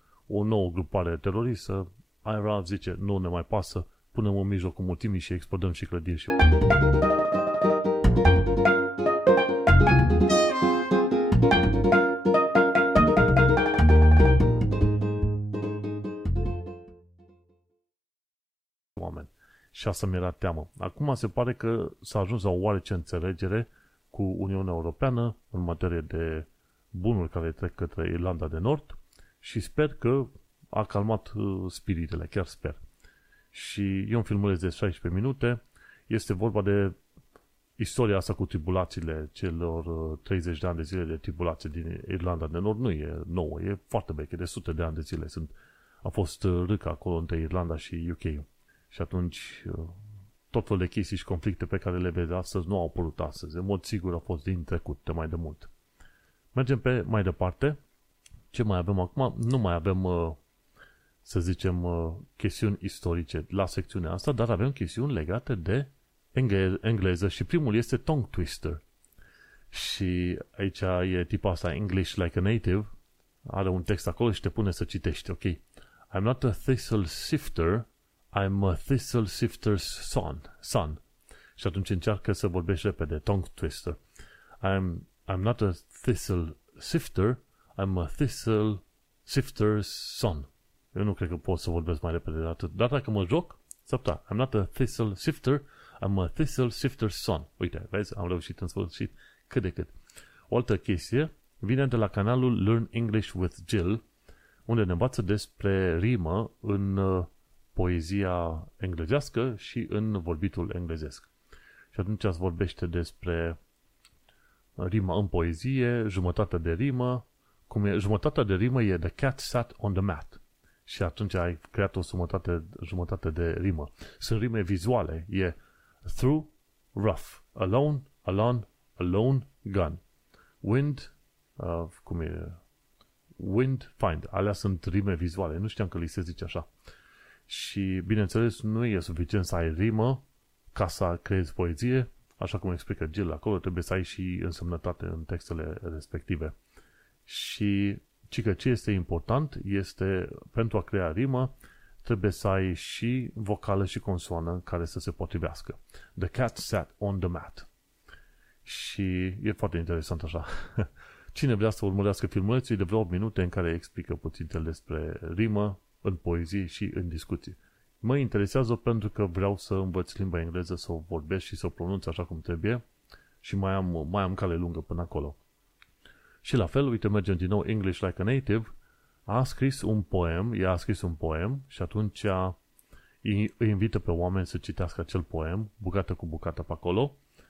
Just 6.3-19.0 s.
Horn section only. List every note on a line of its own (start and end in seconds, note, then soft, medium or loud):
10.29 10.49 D#4 loud
10.29 10.49 D#5 loud
10.50 10.90 C4 loud
10.50 10.90 C5 loud
10.91 11.00 C4 medium
10.91 11.00 C5 medium
11.11 11.41 A#3 medium
11.11 11.41 A#4 medium